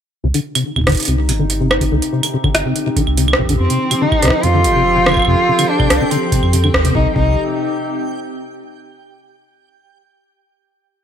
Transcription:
0.24 C2 C3
0.34 D3, closed hi-hat
0.46 C4 D#4
0.55 C3 G4, closed hi-hat, claves
0.76 C3, kick, claves
0.79 kick
0.81 kick
0.84 G1, kick
0.87 D3, kick, cross-stick, closed hi-hat
0.89 kick, closed hi-hat
0.92 kick, closed hi-hat
0.94 kick, closed hi-hat
0.97 closed hi-hat
1.00 closed hi-hat
1.03 closed hi-hat
1.05 C2 C3, closed hi-hat
1.08 closed hi-hat
1.29 G1 C3, closed hi-hat
1.39 D3
1.50 closed hi-hat
1.60 C3
1.71 cross-stick, claves
1.81 C3, kick, closed hi-hat
1.92 C2 D3
2.02 closed hi-hat
2.13 C3
2.23 closed hi-hat, claves
2.33 C3
2.44 D3, kick, claves
2.55 G1, cross-stick, closed hi-hat
2.65 C3
2.76 closed hi-hat
2.86 C3
2.96 D3, kick, closed hi-hat
3.07 C2, claves
3.17 C3, closed hi-hat
3.28 claves
3.33 cross-stick
3.38 A#1 C3, kick
3.42 kick
3.45 D3, kick
3.49 kick, closed hi-hat
3.52 kick
3.56 F2 F3 C4 G4 G5, kick
3.70 C3, closed hi-hat
3.91 C3, closed hi-hat, claves
3.98 D3 D#4 A4
4.12 kick, claves
4.22 C2 C3, kick, cross-stick, closed hi-hat
4.25 kick, cross-stick
4.28 kick, cross-stick
4.30 kick, cross-stick
4.43 F2 C3 F4, closed hi-hat
4.54 D3
4.64 F1, closed hi-hat
4.75 C3
4.96 C3
5.06 D3, cross-stick, claves
5.09 claves
5.12 claves
5.14 kick, claves
5.17 claves
5.20 claves
5.22 claves
5.25 F2 C3 F4, claves
5.48 C3
5.59 D3, closed hi-hat, claves
5.69 D4
5.80 C3, kick, claves
5.90 C2, cross-stick, closed hi-hat
6.01 C3
6.11 D3 C4, closed hi-hat
6.32 C3, kick, closed hi-hat
6.43 F2, claves
6.53 C3, closed hi-hat
6.64 D3, claves
6.74 D#2, kick, cross-stick
6.85 C3, closed hi-hat
6.95 C2 C3 D#4, kick
7.01 C4
7.08 D#4
7.14 C2 C3 D#4 G4, kick

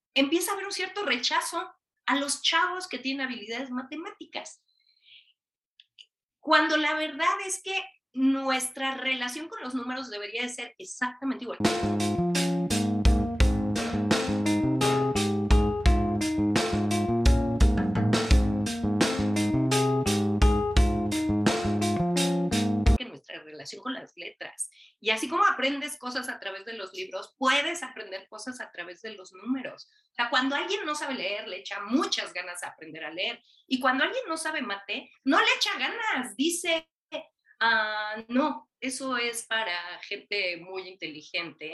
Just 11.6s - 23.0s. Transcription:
11.65 F4, snare, closed hi-hat
11.83 G#2
12.00 F4, closed hi-hat
12.18 F3
12.35 C#4, closed hi-hat
12.70 G#2 A#3, closed hi-hat
13.05 G#2 A#3, kick, closed hi-hat
13.40 G#2 C4, kick, closed hi-hat
13.76 A#3, snare, closed hi-hat
13.93 G#2
14.11 C4, snare, closed hi-hat
14.28 G#2
14.46 D#4, closed hi-hat
14.63 C3
14.81 G#4, snare, closed hi-hat
15.15 G#2 G4, closed hi-hat
15.50 G#2 G#4, kick, closed hi-hat
15.86 G#2 F4, kick, closed hi-hat
16.21 D#4, closed hi-hat
16.38 G#2
16.56 F4, snare, closed hi-hat
16.73 G#2
16.91 F4, closed hi-hat
17.08 A#2
17.25 C#4, kick, closed hi-hat
17.60 G#2 A#3, kick, closed hi-hat
17.77 high tom
17.95 G#2 A#3, mid tom
18.13 snare
18.30 G#2 C4, kick, closed hi-hat
18.66 A#3, closed hi-hat
18.83 G#2
19.01 C4, snare, closed hi-hat
19.19 G#2
19.36 D#4, closed hi-hat
19.53 C3
19.71 G#4, closed hi-hat
20.06 G#2 G4, closed hi-hat
20.41 G#2 G#4, kick, closed hi-hat
20.76 G#2 F4, kick, closed hi-hat
21.11 D#4, closed hi-hat
21.29 G#2
21.46 F4, snare, closed hi-hat
21.64 G#2
21.81 F4, closed hi-hat
22.00 F3
22.16 C#4, closed hi-hat
22.51 G#2 A#3, closed hi-hat
22.86 G#2 A#3, kick, closed hi-hat

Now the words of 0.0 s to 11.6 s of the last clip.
empieza a haber un cierto rechazo a los chavos que tienen habilidades matemáticas. Cuando la verdad es que nuestra relación con los números debería de ser exactamente igual